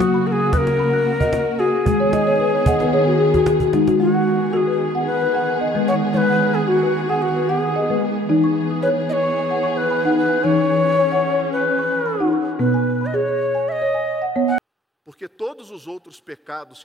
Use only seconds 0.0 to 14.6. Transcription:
Already playing: string section C#3 A#3 F#4, marimba F#3, native american-style wooden flute F#4
0.00 marimba D#6, cajon slap
0.14 marimba B5, cajon slap
0.27 native american-style wooden flute A#4
0.32 native american-style wooden flute G#4
0.40 marimba D#6, cajon slap
0.53 native american-style wooden flute B4, marimba D#6, cajon bass, cajon slap
0.58 native american-style wooden flute A#4
0.67 cajon slap
0.79 marimba B5
0.94 marimba F#6
1.06 cajon slap
1.20 marimba D#5, cajon bass
1.33 cajon slap
1.59 marimba F#4, native american-style wooden flute G#4
1.86 string section D#3 B3 G#4, marimba G#3, cajon bass
2.00 marimba C#5, cajon slap
2.13 marimba D#5, cajon slap
2.27 marimba C#5
2.39 marimba B4, cajon slap
2.54 marimba C#5
2.66 marimba D#5 F#5, cajon bass
2.80 marimba B4, cajon slap
2.93 marimba G#4 C#5
3.07 marimba F#4
3.20 marimba G#4, cajon slap
3.34 marimba F#4, cajon bass, cajon slap
3.46 marimba G#4, cajon slap
3.60 marimba F#4, cajon bass
3.73 marimba G#3 D#4, cajon slap
3.87 marimba F#4, cajon slap
4.00 string section D#3 B3 G#4, marimba G#3, native american-style wooden flute F#4
4.15 marimba F#5
4.53 marimba F#4, native american-style wooden flute G#4 A#4
4.68 marimba B4
4.95 marimba F#5
5.07 native american-style wooden flute B4
5.22 marimba B4
5.35 marimba F#5
5.61 marimba D#5
5.75 marimba G#3 B4
5.88 native american-style wooden flute C#5, marimba F#5
6.13 marimba G#3, native american-style wooden flute B4 C#5
6.29 marimba F#5
6.54 native american-style wooden flute G#4, marimba G#5
6.67 native american-style wooden flute F#4, marimba F#4
6.83 marimba B4
7.09 native american-style wooden flute G#4, marimba F#5
7.22 native american-style wooden flute F#4
7.36 marimba B4
7.49 native american-style wooden flute G#4, marimba F#5
7.76 marimba D#5
7.90 marimba G#3 B4
8.29 marimba E3 D#4, string section E3 G#4
8.44 marimba C#6
8.70 marimba D#6
8.82 native american-style wooden flute B4, marimba C#5
9.09 native american-style wooden flute C#5 D#5
9.23 marimba C#6
9.51 marimba F#5
9.63 marimba C#6
9.77 native american-style wooden flute B4
9.91 marimba B5
10.05 marimba D#4 F#5
10.18 native american-style wooden flute B4
10.44 marimba E3 D#4, string section C#4, native american-style wooden flute C#5
10.58 marimba C#6
10.98 marimba C#5
11.12 marimba F#5
11.40 marimba C#6
11.53 native american-style wooden flute B4
11.79 marimba C#6
12.06 marimba B5
12.20 marimba D#4 F#5
12.33 marimba C#6
12.59 marimba B2 B3, native american-style wooden flute B4
12.74 marimba G#5
13.01 marimba B5
13.06 native american-style wooden flute D#5
13.14 marimba G#4, native american-style wooden flute C#5
13.28 marimba C#5
13.55 marimba G#5
13.69 native american-style wooden flute D#5 E5
13.82 marimba C#5
13.94 marimba G#5
14.22 marimba F#5
14.36 marimba B3 C#5
14.48 native american-style wooden flute F#5, marimba G#5

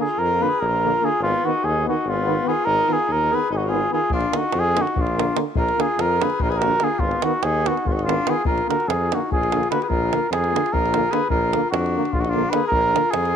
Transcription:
0.01 alto saxophone F4, cornet G#4
0.18 tuba F2, cornet A#4
0.23 alto saxophone F4
0.39 euphonium D3, french horn A#3, cornet B4
0.49 alto saxophone G#4
0.60 tuba A#1, cornet A#4
0.67 alto saxophone F4
0.83 euphonium D3, french horn A#3
1.01 euphonium D3, french horn A#3, cornet G#4
1.05 alto saxophone F4
1.20 tuba G#1, alto saxophone B3, cornet F4
1.43 euphonium D#3, french horn B3, cornet F#4
1.49 alto saxophone D#4
1.63 tuba D#2, alto saxophone D#4, cornet G#4
1.85 euphonium D#3, french horn B3, alto saxophone D#4, cornet F#4
2.05 tuba G#1, alto saxophone B3, cornet F4
2.25 euphonium D#3, french horn B3
2.44 euphonium D#3, french horn B3
2.48 alto saxophone F4, cornet G#4
2.65 tuba G#1, alto saxophone D#4, cornet A#4
2.88 euphonium D#3, french horn B3, alto saxophone F4
2.93 cornet G#4
3.08 tuba D#2, alto saxophone D#4
3.12 cornet A#4
3.32 euphonium D#3, french horn B3, alto saxophone G#4, cornet B4
3.50 tuba G#1, alto saxophone D#4, cornet G#4
3.57 alto saxophone D#4, cornet F#4
3.65 french horn B3, alto saxophone F4, cornet G#4
3.73 euphonium D#3
3.88 french horn B3
3.93 euphonium D#3, alto saxophone F4, cornet G#4
4.10 tuba A#1, alto saxophone D4, cornet F4, davul low
4.21 davul high
4.32 euphonium D3, french horn A#3, alto saxophone D#4, davul high
4.37 cornet F#4
4.52 tuba F2, alto saxophone F4, davul high
4.59 cornet G#4
4.74 euphonium D3, french horn A#3, alto saxophone D#4, davul high
4.81 cornet F#4
4.87 davul high
4.96 tuba A#1, alto saxophone D4, davul low
5.01 cornet F4
5.07 davul high
5.16 euphonium D3, french horn A#3, davul high
5.33 french horn A#3, davul high
5.37 euphonium D3
5.55 tuba A#1, alto saxophone F4, cornet A#4, davul low
5.69 davul high
5.77 euphonium D3, french horn A#3, alto saxophone F4, cornet G#4, davul high
5.98 tuba F2, alto saxophone F4, cornet A#4, davul high
6.20 euphonium D3, french horn A#3, alto saxophone G#4, cornet B4, davul high
6.30 davul high
6.40 tuba A#1, alto saxophone F4, cornet A#4, davul low
6.49 alto saxophone G#4, cornet B4, davul high
6.56 alto saxophone F#4, cornet A#4
6.62 euphonium D3, french horn A#3, davul high
6.80 euphonium D3, french horn A#3, alto saxophone F4, cornet G#4, davul high
6.99 tuba G#1, alto saxophone B3, cornet F4, davul low
7.11 davul high
7.22 euphonium D#3, french horn B3, cornet F#4, davul high
7.27 alto saxophone D#4
7.43 tuba D#2, alto saxophone D#4, cornet G#4, davul high
7.66 euphonium D#3, french horn B3, alto saxophone D#4, cornet F#4, davul high
7.77 davul high
7.85 tuba G#1, alto saxophone B3, cornet F4, davul low
7.92 alto saxophone D#4, cornet F#4
7.99 cornet F4, davul high
8.05 euphonium D#3, french horn B3, alto saxophone D4
8.09 davul high
8.27 euphonium D#3, french horn B3, alto saxophone F4, cornet G#4, davul high
8.45 tuba A#1, alto saxophone F4, cornet A#4, davul low
8.58 davul high
8.67 euphonium D3, french horn A#3, alto saxophone F#4, cornet A#4, davul high
8.80 davul high
8.88 tuba F2, alto saxophone F4, cornet G#4, davul high
9.12 euphonium D3, french horn A#3, alto saxophone D#4, cornet F#4, davul high
9.32 tuba A#1, alto saxophone F4, cornet G#4, davul low
9.43 davul high
9.52 euphonium D3, french horn A#3, davul high
9.63 davul high
9.71 euphonium D3, french horn A#3, alto saxophone F#4, cornet B4, davul high
9.82 alto saxophone G#4, cornet B4, davul high
9.88 tuba A#1, alto saxophone F4, cornet A#4, davul low
10.12 euphonium D3, french horn A#3, davul high
10.30 tuba F2, alto saxophone F4, cornet G#4, davul high
10.44 davul high
10.52 euphonium D3, french horn A#3
10.56 davul high
10.66 davul high
10.72 tuba A#1, alto saxophone F4, cornet A#4, davul low
10.86 davul high
10.94 euphonium D3, french horn A#3, davul high
11.11 euphonium D3, french horn A#3, alto saxophone G#4, cornet B4, davul high
11.30 tuba A#1, alto saxophone F4, cornet A#4, davul low
11.53 euphonium D3, french horn A#3, davul high
11.71 tuba F2, alto saxophone D4, cornet F#4, davul high
11.86 davul high
11.96 euphonium D3, french horn A#3
12.05 davul high
12.12 tuba A#1, cornet F4, davul low
12.18 alto saxophone D4, cornet F#4
12.24 alto saxophone D#4, davul high
12.29 alto saxophone D4, cornet F4
12.34 euphonium D3, french horn A#3
12.50 euphonium D3, french horn A#3, cornet B4, davul high
12.55 alto saxophone G#4
12.68 tuba A#1, cornet A#4
12.72 alto saxophone F4, davul low
12.94 euphonium D3, french horn A#3, davul high
13.11 tuba F2, cornet G#4, davul high
13.15 alto saxophone F4
13.25 davul high

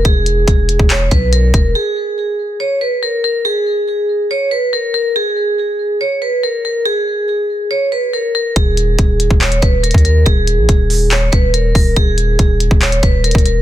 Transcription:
0.05 808-style bass E1, vibraphone G#4, kick, closed hi-hat
0.26 closed hi-hat
0.48 808-style bass E1, kick, closed hi-hat
0.69 closed hi-hat
0.79 808-style bass E1, kick
0.90 vibraphone C#5, clap, closed hi-hat
1.11 808-style bass B1, vibraphone B4, kick, closed hi-hat
1.33 vibraphone A#4, closed hi-hat
1.54 808-style bass E1, vibraphone A#4, kick, closed hi-hat
1.75 vibraphone G#4
2.60 vibraphone C#5
2.81 vibraphone B4
3.03 vibraphone A#4
3.24 vibraphone A#4
3.45 vibraphone G#4
4.31 vibraphone C#5
4.51 vibraphone B4
4.73 vibraphone A#4
4.94 vibraphone A#4
5.16 vibraphone G#4
6.01 vibraphone C#5
6.22 vibraphone B4
6.43 vibraphone A#4
6.65 vibraphone A#4
6.86 vibraphone G#4
7.71 vibraphone C#5
7.92 vibraphone B4
8.13 vibraphone A#4
8.35 vibraphone A#4
8.56 808-style bass D#1, vibraphone G#4, kick, closed hi-hat
8.77 closed hi-hat
8.99 808-style bass D#1, kick, closed hi-hat
9.20 closed hi-hat
9.31 808-style bass D#1, kick
9.41 vibraphone C#5, clap, closed hi-hat
9.52 closed hi-hat
9.62 808-style bass D#1, vibraphone B4, kick, closed hi-hat
9.83 vibraphone A#4, closed hi-hat
9.91 808-style bass D#2, kick, closed hi-hat
9.98 closed hi-hat
10.05 vibraphone A#4, closed hi-hat
10.26 808-style bass D#1, vibraphone G#4, kick, closed hi-hat
10.47 closed hi-hat
10.58 808-style bass A#1
10.69 kick, closed hi-hat
10.90 open hi-hat
11.11 vibraphone C#5, clap, closed hi-hat
11.32 808-style bass D#1, vibraphone B4, kick, closed hi-hat
11.54 vibraphone A#4, closed hi-hat
11.75 808-style bass D#1, vibraphone A#4, kick, open hi-hat
11.96 808-style bass D#1, vibraphone G#4, kick, closed hi-hat
12.18 closed hi-hat
12.39 808-style bass D#1, kick, closed hi-hat
12.60 closed hi-hat
12.71 808-style bass D#1, kick
12.82 vibraphone C#5, clap, closed hi-hat
12.92 closed hi-hat
13.03 808-style bass D#1, vibraphone B4, kick, closed hi-hat
13.24 vibraphone A#4, closed hi-hat
13.31 808-style bass D#1, kick, closed hi-hat
13.38 closed hi-hat
13.46 vibraphone A#4, closed hi-hat

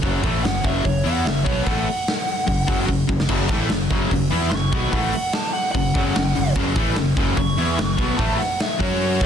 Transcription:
0.02 fingered electric bass F#1, distorted electric guitar F#2 C#3 F#3, kick
0.22 fingered electric bass A1, distorted electric guitar A2 E3 A3, kick, open hi-hat
0.43 fingered electric bass F#1, distorted electric guitar F#2 C#3, lead electric guitar F#5, snare, open hi-hat
0.64 fingered electric bass F#1, distorted electric guitar F#2 C#3 F#3, lead electric guitar E5, kick, open hi-hat
0.83 fingered electric bass F#1, distorted electric guitar F#2 C#3, lead electric guitar C#5, kick, open hi-hat
1.04 fingered electric bass E2, distorted electric guitar E3 B3 E4, lead electric guitar F#5, open hi-hat
1.24 fingered electric bass F#1, distorted electric guitar F#2 C#3, lead electric guitar E5, snare, open hi-hat
1.44 fingered electric bass B1, distorted electric guitar B2 F#3 B3, lead electric guitar C#5, kick, open hi-hat
1.63 fingered electric bass A1, distorted electric guitar A2 E3, lead electric guitar F#5, kick
1.67 distorted electric guitar A3, open hi-hat
1.86 open hi-hat
2.07 snare, open hi-hat
2.28 open hi-hat
2.46 fingered electric bass F#1, distorted electric guitar F#2 C#3, kick, open hi-hat
2.67 fingered electric bass F#1, distorted electric guitar F#2 C#3 F#3, kick, open hi-hat
2.86 fingered electric bass F#1, distorted electric guitar F#2 C#3, kick
3.07 fingered electric bass F#1, distorted electric guitar F#2 C#3, kick
3.20 snare
3.29 fingered electric bass F#1, distorted electric guitar F#2 C#3 F#3, kick, open hi-hat, crash
3.48 fingered electric bass A1, distorted electric guitar A2 E3 A3, kick, snare, open hi-hat
3.69 fingered electric bass F#1, distorted electric guitar F#2 C#3, snare, open hi-hat
3.90 fingered electric bass F#1, distorted electric guitar F#2 C#3 F#3, kick, open hi-hat
4.11 fingered electric bass F#1, distorted electric guitar F#2 C#3, kick, open hi-hat
4.31 fingered electric bass E2, distorted electric guitar E3 B3 E4, open hi-hat
4.50 fingered electric bass F#1, distorted electric guitar F#2 C#3, lead electric guitar C#6, snare
4.72 fingered electric bass B1, distorted electric guitar B2 F#3 B3, kick, open hi-hat
4.91 fingered electric bass A1, distorted electric guitar A2 E3 A3, lead electric guitar F#5, kick, open hi-hat
5.13 lead electric guitar F#5, open hi-hat
5.33 lead electric guitar A5, snare, open hi-hat
5.53 lead electric guitar F#5, open hi-hat
5.72 fingered electric bass F#1, distorted electric guitar F#2 C#3, lead electric guitar F#5, kick, open hi-hat
5.94 fingered electric bass F#1, distorted electric guitar F#2 C#3 F#3, kick, open hi-hat
6.15 fingered electric bass F#1, distorted electric guitar F#2 C#3, snare, open hi-hat
6.35 fingered electric bass F#1, distorted electric guitar F#2 C#3, open hi-hat
6.55 fingered electric bass F#1, distorted electric guitar F#2 C#3 F#3, kick, open hi-hat
6.75 fingered electric bass A1, distorted electric guitar A2 E3 A3, kick, open hi-hat
6.96 fingered electric bass F#1, distorted electric guitar F#2 C#3, snare, open hi-hat
7.17 fingered electric bass F#1, distorted electric guitar F#2 C#3 F#3, kick, open hi-hat
7.37 fingered electric bass F#1, distorted electric guitar F#2 C#3, lead electric guitar C#6, kick, open hi-hat
7.57 fingered electric bass E2, distorted electric guitar E3 B3 E4, open hi-hat
7.78 fingered electric bass F#1, distorted electric guitar F#2 C#3, snare, open hi-hat
7.97 fingered electric bass B1, distorted electric guitar B2 F#3 B3, kick, open hi-hat
8.17 fingered electric bass A1, distorted electric guitar A2 E3 A3, lead electric guitar A5, kick, open hi-hat
8.39 lead electric guitar F#5, snare, open hi-hat
8.60 lead electric guitar E5, snare, open hi-hat
8.79 fingered electric bass F#2, distorted electric guitar F#3 C#4 F#4, lead electric guitar C#5, kick, open hi-hat
9.01 open hi-hat
9.21 fingered electric bass A1, distorted electric guitar A2 E3 A3, kick

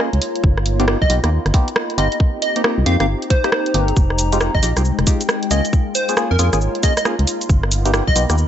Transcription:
Already playing: analog synth pad G#3 A#3 D#4 F4, ambient pad F4 C#5 A#5
0.13 fm bass C#2, closed hi-hat
0.22 open hi-hat
0.36 closed hi-hat
0.44 fm bass G1, analog synth pad B3, kick
0.58 cross-stick
0.66 open hi-hat
0.80 synth stab B3 D#4 F4 G4, ambient pad D#5, closed hi-hat
0.88 synth stab F4 G4, cross-stick
1.02 fm bass B1, digital synth lead D#5, kick
1.10 fm bass B1, synth stab B3 D#4 F4 G4, open hi-hat
1.24 fm bass D#2, synth stab B3 D#4 F4 G4, ambient pad B5, cross-stick, closed hi-hat
1.46 fm bass G1, cross-stick, closed hi-hat
1.54 synth stab B3 D#4 F4 G4, kick, open hi-hat
1.68 closed hi-hat
1.76 cross-stick
1.90 closed hi-hat
1.98 fm bass G1, synth stab B3 D#4 F4 G4, digital synth lead D#5, open hi-hat
2.12 closed hi-hat
2.20 analog synth pad C4 G4, ambient pad D#4, kick
2.42 digital synth lead D#5, open hi-hat
2.56 synth stab A#3 C4 D#4 G4, closed hi-hat
2.64 synth stab A#3 C4 D#4 G4, cross-stick
2.78 fm bass C2
2.86 fm bass F2, synth stab A#3 C4 D#4 G4, ambient pad C5, digital synth lead F5, open hi-hat
3.00 fm bass G1, synth stab A#3 C4 D#4 G4, digital synth lead F5, ambient pad A#5, cross-stick, closed hi-hat
3.22 closed hi-hat
3.30 digital synth lead C5, kick, open hi-hat
3.44 synth stab A#3 C4 D#4 G4, cross-stick, closed hi-hat
3.52 cross-stick
3.66 closed hi-hat
3.74 fm bass G1, synth stab A#3 C4 D#4 G4, open hi-hat
3.88 closed hi-hat
3.96 fm bass F1, analog synth pad G#3 C4, kick, cabasa
4.10 cross-stick
4.19 open hi-hat, cabasa
4.30 ambient pad G#3, synth stab G#3 D#4 F4 G4, closed hi-hat, cabasa
4.41 synth stab D#4 F4 G4, cross-stick, cabasa
4.55 fm bass G#1, digital synth lead D#5, kick
4.63 fm bass A#1, synth stab G#3 D#4 F4 G4, open hi-hat, cabasa
4.67 ambient pad G5
4.77 fm bass C2, synth stab G#3 D#4 F4 G4, cross-stick, closed hi-hat, cabasa
4.85 cabasa
4.99 fm bass F1, cross-stick, closed hi-hat
5.07 synth stab G#3 D#4 F4 G4, kick, open hi-hat, cabasa
5.21 closed hi-hat, cabasa
5.29 cross-stick, cabasa
5.43 closed hi-hat
5.51 fm bass C#2, synth stab A#3 C#4 F4 G#4, analog synth pad A#3 F4, ambient pad F4, digital synth lead D#5, open hi-hat, cabasa
5.65 closed hi-hat, cabasa
5.73 kick, cabasa
5.95 digital synth lead C5, ambient pad C#5, open hi-hat, cabasa
6.09 synth stab A#3 C#4 F4 G#4, closed hi-hat, cabasa
6.17 synth stab A#3 C#4 F4 G#4, cross-stick, cabasa
6.31 fm bass F2, digital synth lead A#4, ambient pad A#5
6.39 fm bass F2, synth stab A#3 C#4 F4 G#4, digital synth lead A#4, open hi-hat, cabasa
6.53 fm bass G#1, synth stab A#3 C#4 F4 G#4, cross-stick, closed hi-hat, cabasa
6.61 cabasa
6.75 closed hi-hat
6.83 synth stab A#3 C#4 F4 G#4, digital synth lead D#5, kick, open hi-hat, cabasa
6.97 digital synth lead D#5, cross-stick, closed hi-hat, cabasa
7.05 synth stab A#3 C#4 F4 G#4, cross-stick, cabasa
7.19 fm bass C#2, closed hi-hat
7.27 open hi-hat, cabasa
7.41 closed hi-hat, cabasa
7.49 fm bass G1, analog synth pad B3 D#4, kick, cabasa
7.63 cross-stick
7.68 ambient pad D#5, open hi-hat, cabasa
7.76 ambient pad B5
7.85 synth stab B3 D#4 F4 G4, closed hi-hat, cabasa
7.94 synth stab B3 D#4 F4 G4, cross-stick, cabasa
8.07 fm bass B1, digital synth lead D#5, kick
8.16 fm bass B1, synth stab B3 D#4 F4 G4, open hi-hat, cabasa
8.30 fm bass D#2, synth stab B3 D#4 F4 G4, cross-stick, closed hi-hat, cabasa
8.38 cabasa

